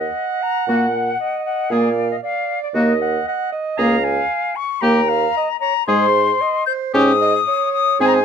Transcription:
Already playing: D#5 F#5
0.42 A#5
0.68 A#2 A#3 F#4 F#5
1.20 D#5
1.45 F#5
1.70 A#2 A#3 G#4 D5 F5
2.11 D#5
2.23 D5 F5
2.63 D5
2.74 D#2 A#3 F#4 D#5
3.01 F#5
3.28 F#5
3.52 D#5
3.78 C#2 A#3 G#4 F5 A#5
4.04 G#5
4.56 C#6
4.81 D#2 A#3 G4 G5 A#5
5.09 F5
5.36 D#5
5.60 C#5 A#5
5.87 G#2 G#3 G#4 C5 C6
6.41 D#5
6.66 C5 G6
6.94 G#2 C#4 G4 C#5 D#6
7.21 D#5
7.48 C#5
7.73 D#6
8.00 G#2 C4 G#4 C5 G#5
8.08 A#5
8.15 G#5

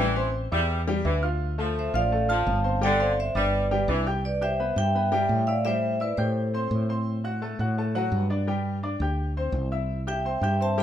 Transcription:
Already playing: A1
0.00 E3 G3 G4 G5
0.16 C4 C5 C6
0.52 E2 G3 E4 E5 E6
0.88 G3 G4 G5
1.05 D2 E3 E4 E5 E6
1.22 F4 F5 F6
1.58 F3 A3 A4 A5
1.79 C5 E5
1.93 A1 F3 F4 D5 F5
2.12 A3 A4 A5
2.29 F3 F4 F5 A5 F6
2.46 G1
2.64 C4 C5 C6
2.81 D3 G3 G4 D5 G5
3.00 C4 C5 D5 F5 C6
3.20 C5 E5
3.35 G1 G3 D4 B4 D5 D6
3.71 G3 G4 G5
3.88 C2 E3 D4 D5 D6
4.06 G4 G5 G6
4.25 B4 D5
4.41 G4 C5 E5 G5 G6
4.60 B3 B4 B5
4.76 G2 G4 E5 G5 G6
4.95 B3 B4 B5
5.12 G3 G4 G5
5.29 A2
5.47 E4 D5 E5 F5 E6
5.65 G3 G4 C5 E5 G5
6.00 E4 B4 D5 E5 E6
6.17 A2 G4 A4 C5 G5 G6
6.54 C4 C5 C6
6.71 A2
6.89 C4 C5 C6
7.24 F#4 F#5 F#6
7.42 A3 A4 A5
7.59 A2 F#4 F#5 F#6
7.78 A3 A4 A5
7.95 F#3 F#4 F#5
8.12 G2
8.30 D4 D5 D6
8.47 G3 G4 G5
8.83 D4 D5 D6
9.00 D2 G4 G5 G6
9.37 C4 C5 C6
9.52 C2
9.72 E4 E5 E6
10.07 G4 E5 G5 G6
10.25 C4 C5 C6
10.41 G2 G4 E5 G5 G6
10.60 C4 C5 E5 A5 C6
10.78 G3 G4 G5

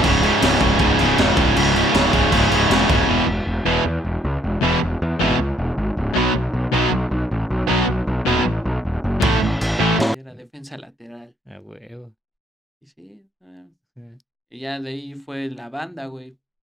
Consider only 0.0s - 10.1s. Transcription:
0.03 C#1 C#2 G#2 C#3, kick, crash
0.22 C#2 G#2 C#3, crash
0.40 C#1 C#2 G#2 C#3, snare, crash
0.59 C#1 C#2 G#2 C#3, kick, crash
0.79 C#1 C#2 G#2 C#3, kick, crash
0.99 C#1 C#2 G#2 C#3, crash
1.18 E1 C#2 G#2 C#3, snare, crash
1.35 C#1 C#2 G#2 C#3, kick, crash
1.56 C#1 C#2 G#2 C#3, crash
1.74 C#2 G#2 C#3, crash
1.92 C#1 C#2 G#2 C#3, snare, crash
2.11 C#1 C#2 G#2 C#3, kick, crash
2.31 C#1 C#2 G#2 C#3, kick, crash
2.51 C#1 C#2 G#2 C#3, crash
2.69 E1 C#2 G#2 C#3, snare, crash
2.89 D#1 C#2 G#2 C#3, kick, crash
3.07 E1 E2 B2 E3
3.27 E1
3.47 E1
3.65 E1 E2 B2 E3
3.86 E2
4.04 E1
4.25 C#2
4.44 E1
4.61 E1 E2 B2 E3
4.83 E1
5.02 E2
5.19 G#1 E2 B2 E3
5.39 C#2
5.58 E1
5.78 G#1
5.97 C#1
6.13 B1 B2 F#3 B3
6.35 B1
6.53 B1
6.72 B1 B2 F#3 B3
6.92 B1
7.11 B1
7.31 A1
7.50 B1
7.69 B1 B2 F#3 B3
7.88 B1
8.07 B1
8.25 D#1 B2 F#3 B3
8.46 A1
8.65 B1
8.85 D#1
9.04 F#1
9.20 A1 A2 E3 A3, kick, crash
9.42 A1
9.61 A1, crash
9.80 A1 A2 E3 A3
9.99 A2, snare, crash

